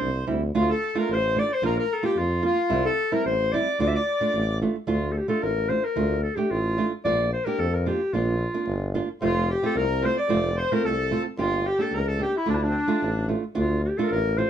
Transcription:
Already playing: C5
0.01 C2
0.27 D2 G3 C4 E4
0.55 D2 A3 D4 F4
0.69 A4
0.95 A3 D4 F4 A#4
0.99 A#4
1.09 A1 C5
1.14 C5
1.36 A3 D4 F4 D5
1.52 C5
1.62 A#1 A#3 D4 F4 A#4
1.79 A#4
1.93 A4
2.03 A#3 D4 F4 G4
2.16 F2 F4
2.42 A#3 D4 F4
2.70 C2 G3 C4 E4
2.85 A4
3.12 G3 C4 E4 A#4
3.25 A1 C5
3.52 G3 C4 E4 D5
3.79 D2 A3 D4 F4 D5
3.87 E5
3.95 D5
4.21 A3 D4 F4
4.34 A1
4.61 A3 D4 F4
4.87 D2 A3 D4 F4
5.12 A4
5.17 G4
5.28 A3 D4 F4 A4
5.42 A1 A#4
5.69 A3 D4 F4 C5
5.84 A#4
5.96 D2 A3 D4 F4
6.23 A4
6.36 A3 D4 G4
6.51 A1 F4
6.77 A3 D4 F4
7.05 A#1 A#3 D4 F4 D5
7.33 C5
7.45 A#3 D4 G4 A#4
7.59 F2 A4
7.74 A#4
7.86 A#3 D4 F4 G4
8.13 A#1 A#3 D4 F4
8.54 A#3 D4 F4
8.67 G1
8.94 A#3 D4 F4
9.21 F1 A3 C4 F4
9.49 G4
9.63 A3 C4 F4 A4
9.75 C2 A#4
10.02 A3 C4 F4 C5
10.17 D5
10.29 F1 A3 C4 F4
10.57 C5
10.72 A3 C4 F4 A#4
10.84 C2 A4
11.11 A3 C4 F4
11.38 G1 A#3 D4 F4 G4
11.65 G4
11.78 A#3 D4 G4 A4
11.92 C#2 A#4
12.07 A4
12.19 A#3 D4 G4
12.36 E4
12.46 D2 A3 D4 F4
12.55 E4
12.62 D4
12.69 C4
12.77 D4
12.88 A3 D4 F4
13.02 A1
13.28 A3 D4 F4
13.55 D2 A3 D4 F4
13.84 G4
13.97 A3 D4 F4 A4
14.03 A4 A#4
14.11 A1 A#4
14.38 A3 D4 F4 C5

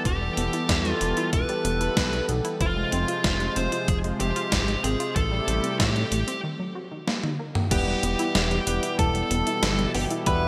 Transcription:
Already playing: E3 G3 B3 G4
0.05 E1 E3 G4 A4, kick, closed hi-hat
0.21 G3
0.37 E1 B3, closed hi-hat
0.53 E4, closed hi-hat
0.69 E2 E3, kick, snare, closed hi-hat
0.85 G3, closed hi-hat
0.90 F4
1.01 E1 B3, closed hi-hat
1.17 E4, closed hi-hat
1.33 E1 E3 B4, kick, closed hi-hat
1.49 G3, closed hi-hat
1.65 E1 B3, closed hi-hat
1.81 E4, closed hi-hat
1.97 B1 E3, kick, snare, closed hi-hat
2.13 G3, closed hi-hat
2.29 B1 B3, closed hi-hat
2.45 E4, closed hi-hat
2.61 F1 C3 F3 G#3 F4 C5, kick, closed hi-hat
2.77 G#3
2.92 F1 C4, closed hi-hat
3.08 F4, closed hi-hat
3.24 F1 F3, kick, snare, closed hi-hat
3.40 G#3, closed hi-hat
3.56 F1 C4 C5, closed hi-hat
3.72 F4, closed hi-hat
3.88 F1 F3 G#4, kick, closed hi-hat
4.04 G#3, closed hi-hat
4.20 F1 C4 G4, closed hi-hat
4.36 F4, closed hi-hat
4.52 G#1 F3, kick, snare, closed hi-hat
4.68 G#3, closed hi-hat
4.84 G#1 C4 G#4, closed hi-hat
5.00 F4, closed hi-hat
5.16 A1 C3 E3 G3 A3 E4 G4 A4, kick, closed hi-hat
5.32 G3
5.47 A1 A3, closed hi-hat
5.64 C4, closed hi-hat
5.79 A2 E3 G4, kick, snare, closed hi-hat
5.95 G3, closed hi-hat
6.11 A1 A3, closed hi-hat
6.27 C4, closed hi-hat
6.43 D#3
6.59 F#3
6.75 F#4
6.91 D#3
7.07 A#3, snare
7.23 D#4, high tom
7.39 A#3
7.55 A#3, mid tom
7.71 E1 B2 E3 G3 B3 E4 G4 B4 G5, kick, closed hi-hat, crash
7.87 G3
8.03 E1 B3, closed hi-hat
8.19 E4, closed hi-hat
8.35 E1 E3, snare, closed hi-hat
8.51 G3, closed hi-hat
8.67 E1 G3 B3 E4 G4 B4, closed hi-hat
8.83 E4, closed hi-hat
8.99 E1 E3 A4 A5, kick, closed hi-hat
9.15 G3, closed hi-hat
9.31 E1 B3, closed hi-hat
9.47 E4, closed hi-hat
9.63 G1 E3, snare, closed hi-hat
9.79 G3, closed hi-hat
9.95 G1 B3 G4 G5, open hi-hat
10.11 E4, closed hi-hat
10.26 E1 E3 G3 B3 E4 G4 B4 E5 B5, kick, closed hi-hat
10.43 G3

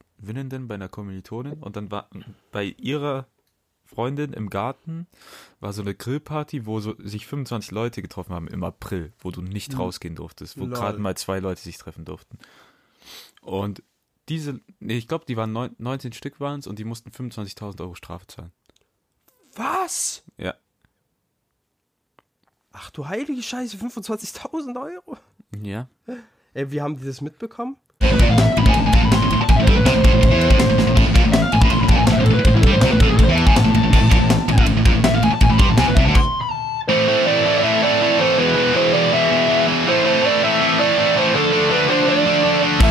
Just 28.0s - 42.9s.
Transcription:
28.01 A1 A2 C5, kick, crash
28.10 A1 A2 B4
28.19 A#1 A#2 D5, kick, ride
28.29 A1 A2 F5
28.38 E5, snare, ride
28.57 A1 A2 B5, ride
28.66 A1 A2 G#5, kick
28.74 A1 A2, ride
28.79 A5
28.83 A1 A2 G#5
28.93 A#1 A#2 A5, kick, ride
29.02 A1 A2 B5
29.11 A1 A2 C6, snare, ride
29.21 A1 A2
29.30 A1 A2, ride
29.39 A5, muted fingered electric bass stroke, muted distorted electric guitar stroke
29.48 A1 A2 G#5, kick, ride
29.56 A1 A2 E5
29.62 C5
29.67 G2 G3 A4, kick, ride
29.76 A1 A2 B4
29.85 C2 C3 C5, snare, ride
29.95 A1 A2
30.04 A1 A2, kick, ride
30.13 A1 A2
30.21 A1 A2, kick, ride
30.31 E2 E3
30.41 ride
30.50 A1 A2, kick
30.60 A1 A2, snare, ride
30.69 A1 A2
30.78 A1 A2, snare
30.87 A1 A2
30.96 A1 A2, kick, crash
31.07 A1 A2
31.15 A#1 A#2, kick, ride
31.25 A1 A2
31.32 E5, snare, ride
31.42 F5
31.52 A1 A2 G#5, ride
31.61 A1 A2 B5, kick
31.70 A1 A2 C6, ride
31.80 A1 A2 B5
31.88 A#1 A#2 A5, kick, ride
31.97 A1 A2 G#5
32.06 A1 A5, snare, ride
32.10 A2 E5
32.18 A1 A2 C5
32.25 A1 A4, ride
32.31 A2 B4
32.37 muted fingered electric bass stroke, muted distorted electric guitar stroke
32.45 A1 A2 C5, kick, ride
32.54 A1 A2 E4
32.62 G2 A4, kick, ride
32.67 G3
32.72 A1 A2 C5
32.81 C2 C5, snare, ride
32.85 C3
32.91 A1 A2 B4
33.00 A1 A2 A4, kick, ride
33.09 A1 A2 G#4
33.17 A1 A2 A4, kick, ride
33.24 C5
33.28 E2 E3 E5
33.35 A5, ride
33.46 A1 A2 G#5, kick
33.56 A1 A2 A5, snare, ride
33.65 A1 A2
33.75 A1 A2, ride
33.83 A1 A2
33.93 A1 A2, kick, crash
34.01 A1 A2
34.11 A#1 A#2, kick, ride
34.19 A1 A2
34.30 snare, ride
34.48 A1 A2, ride
34.58 A1 A2, kick
34.66 A1 A2, ride
34.75 A1 A2
34.85 A#1 A#2, kick, ride
34.94 A1 A2
35.03 A1 A2 E5, snare, ride
35.13 A1 A2 F5
35.22 A1 A2 G#5, ride
35.31 A5, muted distorted electric guitar stroke, muted fingered electric bass stroke
35.41 A1 A2 G#5, kick, ride
35.50 A1 A2 B5
35.59 G2 G3 C6, kick, ride
35.68 A1 A2 A5
35.78 C2 C3 G#5, snare, ride
35.87 A1 A2 B4
35.95 C2 C3 E5, kick, ride
36.05 D2 D3 A5
36.15 C6, kick, crash
36.41 B5
36.51 A5
36.88 A2 E3 A3 C4 A4 C5
37.08 A2 E3 A3
37.27 A2 E3 A3 D5
37.46 A2 E3 A3
37.58 D5
37.62 A2 E3 A3 E5
37.83 A2 E3 A3 D5
38.02 A2 E3 A3
38.19 A2 E3 A3 C5
38.38 E2 B2 E3 B3 G#4 B4
38.56 E2 B2 E3
38.74 E2 B2 E3 C5
38.93 E2 B2 E3 D5
39.12 E2 B2 E3 E5
39.30 E2 B2 E3
39.48 E2 B2 E3
39.67 E2 B2 E3
39.86 A2 E3 A3 C4 A4 C5
40.04 A2 E3 A3 C5
40.22 A2 E3 A3 D5
40.43 A2 E3 A3 E5
40.61 A2 E3 A3
40.79 A2 E3 A3 D5
40.98 A2 E3 A3
41.15 A2 E3 A3 C5
41.35 D3 F3 A3 D4 A4
41.52 D3 A3 D4
41.70 D3 A3 D4 B4
41.89 D3 A3 D4 C5
42.07 D3 A3 D4 D5
42.26 D3 A3 D4
42.44 D3 A3 D4
42.62 D3 A3 D4
42.80 A1 A2 E3 A3 E5, kick, crash, china
42.85 E3 C4

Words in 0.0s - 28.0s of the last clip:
Winnenden bei einer Kommilitonin und dann war bei ihrer Freundin im Garten war so eine Grillparty, wo so sich 25 Leute getroffen haben im April, wo du nicht rausgehen durftest, wo gerade mal zwei Leute sich treffen durften. Und diese, nee, ich glaube, die waren neun, 19 Stück waren es und die mussten 25.000 Euro Strafe zahlen. Was? Ja, Ach du heilige Scheiße, 25.000 Euro? ja. Ey, wie haben die das mitbekommen?